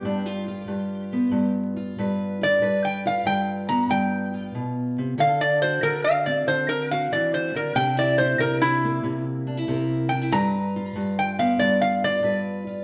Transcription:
0.00 0.29 G3 medium
0.00 0.29 B3 medium
0.00 1.51 G4 medium
0.00 0.29 B4 medium
0.05 0.67 G2 medium
0.05 0.26 D4 medium
0.26 0.47 F4 medium
0.48 1.75 F4 medium
0.68 1.31 G2 medium
1.13 2.59 B3 medium
1.31 1.96 G2 medium
1.76 2.40 F4 medium
1.98 2.60 G2 medium
1.98 2.60 B4 medium
2.41 2.59 F4 medium
2.41 2.83 D5 loud
2.62 3.24 G2 medium
2.62 5.16 B4 medium
2.85 3.05 G5 medium
3.05 4.33 F4 medium
3.05 3.26 F5 medium
3.25 3.88 G2 medium
3.25 3.68 G5 loud
3.69 5.16 B3 medium
3.69 3.89 A#5 medium
3.89 4.54 G2 medium
3.89 4.52 G5 loud
4.34 5.16 F4 medium
4.55 4.98 B2 medium
4.98 5.17 C3 medium
5.18 5.81 D3 medium
5.18 7.73 A4 medium
5.18 5.40 F5 loud
5.41 5.61 D5 loud
5.62 6.90 F#4 medium
5.62 5.82 C5 medium
5.83 6.46 D3 medium
5.83 6.03 A#4 medium
6.04 6.25 F5 loud
6.26 7.73 C4 medium
6.26 6.46 D5 medium
6.47 7.11 D3 medium
6.47 6.68 C5 loud
6.69 6.89 A#4 loud
6.91 7.73 F#4 medium
6.91 7.11 F5 loud
7.12 7.54 E3 medium
7.12 7.32 D5 medium
7.34 7.54 C5 medium
7.55 7.75 D3 medium
7.55 7.76 A#4 medium
7.75 8.37 C3 medium
7.75 7.97 D4 medium
7.75 7.96 G5 loud
7.97 8.18 E4 medium
7.97 8.18 D5 loud
8.18 9.47 E4 medium
8.18 8.39 C5 loud
8.38 9.02 C3 medium
8.38 8.60 A#4 loud
8.62 9.23 E4 loud
8.84 10.33 A#3 medium
9.03 9.67 C3 medium
9.47 9.57 D4 medium
9.57 10.11 E4 medium
9.68 10.32 C3 medium
9.68 10.30 A#4 medium
10.09 10.22 D4 medium
10.09 10.30 G5 loud
10.22 10.32 E4 medium
10.32 10.94 G2 medium
10.32 12.23 B4 medium
10.32 11.15 A#5 loud
10.76 12.03 F4 medium
10.96 11.58 G2 medium
11.19 11.39 G5 loud
11.39 12.84 B3 medium
11.39 11.60 F5 loud
11.59 12.22 G2 medium
11.59 11.81 D5 medium
11.81 12.02 F5 loud
12.04 12.66 F4 medium
12.04 12.39 D5 loud
12.23 12.84 G2 medium
12.23 12.84 B4 medium
12.67 12.84 F4 medium

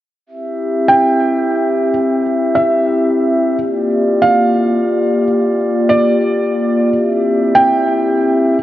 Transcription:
0.26 3.56 C4 medium
0.26 3.56 E4 medium
0.26 3.56 G4 medium
0.26 3.56 E5 medium
0.88 1.89 G5 medium
2.55 3.56 E5 medium
3.60 6.90 A#3 medium
3.60 6.90 F4 medium
3.60 6.90 G4 medium
3.60 6.90 D5 medium
4.22 5.22 F5 medium
5.89 6.89 D5 medium
6.93 8.62 C4 medium
6.93 8.62 E4 medium
6.93 8.62 G4 medium
6.93 8.62 E5 medium
7.55 8.56 G5 medium

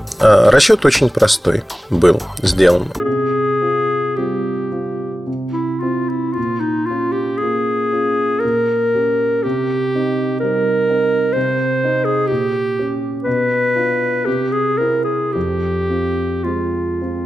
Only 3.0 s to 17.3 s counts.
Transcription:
3.05 3.60 C3 soft
3.05 4.18 G#4 medium
3.61 4.13 C4 soft
3.61 4.14 F4 soft
4.16 4.68 G3 soft
4.16 4.69 C4 soft
4.16 4.69 F4 soft
4.16 5.26 G4 soft
4.72 5.23 C4 soft
4.72 5.23 F4 soft
5.27 5.81 C3 soft
5.53 5.82 E4 soft
5.80 6.33 C4 soft
5.80 6.33 E4 soft
5.80 6.11 F4 soft
6.10 6.35 E4 soft
6.33 6.62 F4 medium
6.37 6.88 A#2 soft
6.60 6.88 D#4 soft
6.86 7.14 F4 medium
6.90 7.37 C#4 soft
6.90 7.37 F4 soft
7.12 7.39 G4 soft
7.37 8.41 G#4 medium
7.42 7.89 A#3 soft
7.42 7.88 C#4 soft
7.42 7.89 F4 soft
7.93 8.39 C#4 soft
7.93 8.39 F4 soft
8.40 9.45 A#4 medium
8.45 8.92 A#2 soft
8.95 9.41 C#4 soft
8.95 9.41 G4 soft
9.43 9.94 C3 soft
9.43 10.40 G4 medium
9.95 10.39 C4 soft
9.95 10.39 D#4 soft
10.40 10.85 G3 soft
10.40 10.85 C4 soft
10.40 10.86 D#4 soft
10.40 11.34 A#4 medium
10.90 11.32 C4 soft
10.90 11.32 D#4 soft
11.33 11.81 C3 soft
11.33 12.06 C5 medium
11.84 12.26 C4 soft
11.84 12.27 D#4 soft
12.05 12.29 G#4 medium
12.27 12.98 G4 medium
12.31 12.77 A#2 soft
12.79 13.23 C#4 soft
12.79 13.23 G4 soft
13.24 13.74 B2 soft
13.24 14.27 B4 medium
13.75 14.23 D4 soft
13.75 14.23 F4 soft
14.26 14.78 C3 soft
14.26 14.54 G4 medium
14.52 14.79 G#4 medium
14.78 15.31 C4 soft
14.78 15.31 E4 soft
14.78 15.04 A#4 medium
15.05 15.34 G#4 soft
15.33 15.89 F2 soft
15.33 16.45 G4 medium
15.90 16.41 C4 soft
15.90 16.41 F4 soft
16.44 16.98 G#3 soft
16.44 16.98 C4 soft
16.44 17.26 F4 soft
16.44 16.98 F4 soft
17.02 17.26 C4 soft
17.02 17.26 F4 soft

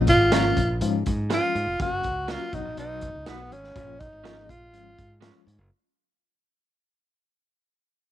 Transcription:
0.00 0.20 A#1 medium
0.07 0.78 F4 medium
0.07 kick medium
0.07 closed hi-hat medium
0.20 0.51 G#1 medium
0.32 0.59 F3 medium
0.32 0.59 A#3 medium
0.32 0.44 C#4 medium
0.32 0.59 C#4 medium
0.32 0.44 F4 medium
0.32 0.59 F4 medium
0.32 0.44 A#4 medium
0.32 snare loud
0.32 closed hi-hat medium
0.57 0.83 A#1 medium
0.57 kick medium
0.57 closed hi-hat medium
0.81 1.02 G#2 loud
0.81 1.08 F3 medium
0.81 1.08 G#3 medium
0.81 1.08 C#4 medium
0.81 1.08 F4 loud
0.81 closed hi-hat medium
1.06 1.38 G#2 medium
1.06 kick medium
1.06 closed hi-hat medium
1.30 1.57 F3 medium
1.30 1.42 G#3 medium
1.30 1.57 G#3 medium
1.30 1.42 C#4 medium
1.30 1.57 C#4 medium
1.30 1.43 F4 loud
1.30 1.57 F4 medium
1.30 1.78 F4 loud
1.30 snare loud
1.30 closed hi-hat medium
1.55 1.66 G#2 loud
1.55 closed hi-hat medium
1.67 1.78 F1 medium
1.80 2.01 F#1 loud
1.80 2.05 F#3 medium
1.80 2.05 A#3 medium
1.80 2.06 C#4 medium
1.80 2.05 F#4 medium
1.80 2.32 F#4 loud
1.80 kick loud
1.80 closed hi-hat medium
2.03 2.36 C#2 medium
2.03 kick medium
2.03 closed hi-hat medium
2.28 2.52 F#3 medium
2.28 2.54 A#3 medium
2.28 2.40 C#4 medium
2.28 2.54 C#4 medium
2.28 2.56 F4 loud
2.28 2.40 F#4 loud
2.28 2.53 F#4 medium
2.28 2.41 A#4 medium
2.28 snare loud
2.28 closed hi-hat medium
2.53 2.64 B1 medium
2.53 3.12 F#3 medium
2.53 3.12 B3 medium
2.53 2.59 D4 medium
2.53 2.78 D#4 loud
2.53 3.12 F#4 medium
2.53 kick loud
2.53 closed hi-hat medium
2.60 3.15 D#4 medium
2.65 2.76 A#1 medium
2.77 3.09 B1 loud
2.77 3.30 D#4 loud
2.77 closed hi-hat medium
3.01 kick medium
3.01 closed hi-hat medium
3.15 3.25 C#2 medium
3.26 3.52 B1 medium
3.26 3.52 F#3 medium
3.26 3.52 B3 medium
3.26 3.54 B3 medium
3.26 3.38 D#4 medium
3.26 3.52 D#4 medium
3.26 3.38 F#4 medium
3.26 3.52 F#4 medium
3.26 3.39 B4 medium
3.26 snare loud
3.26 closed hi-hat medium
3.52 3.72 G#1 loud
3.52 4.01 C#4 medium
3.52 closed hi-hat medium
3.64 snare soft
3.76 4.07 A#1 loud
3.76 4.01 F3 medium
3.76 4.01 A#3 medium
3.76 4.01 C#4 medium
3.76 4.01 F4 medium
3.76 kick loud
3.76 closed hi-hat medium
4.00 4.51 D#4 loud
4.00 kick medium
4.00 closed hi-hat medium
4.13 4.49 G#1 medium
4.24 4.50 F3 medium
4.24 4.50 A#3 medium
4.24 4.35 C#4 medium
4.24 4.50 C#4 medium
4.24 4.36 F4 medium
4.24 4.50 G#4 medium
4.24 4.36 A#4 medium
4.24 snare loud
4.24 closed hi-hat medium
4.49 4.73 A#1 medium
4.49 5.22 F4 medium
4.49 kick medium
4.49 closed hi-hat medium
4.73 4.94 G#1 loud
4.73 4.98 F3 medium
4.73 4.98 G#3 medium
4.73 4.99 C#4 medium
4.73 4.98 F4 medium
4.73 closed hi-hat medium
4.98 5.29 G#2 medium
4.98 kick medium
4.98 closed hi-hat medium
5.21 5.47 F3 medium
5.21 5.33 G#3 medium
5.21 5.48 G#3 medium
5.21 5.33 C#4 loud
5.21 5.47 C#4 medium
5.21 5.34 F4 medium
5.21 5.48 F4 medium
5.21 snare loud
5.21 closed hi-hat loud
5.47 5.57 G#2 medium
5.47 closed hi-hat medium
5.58 5.69 F#1 medium

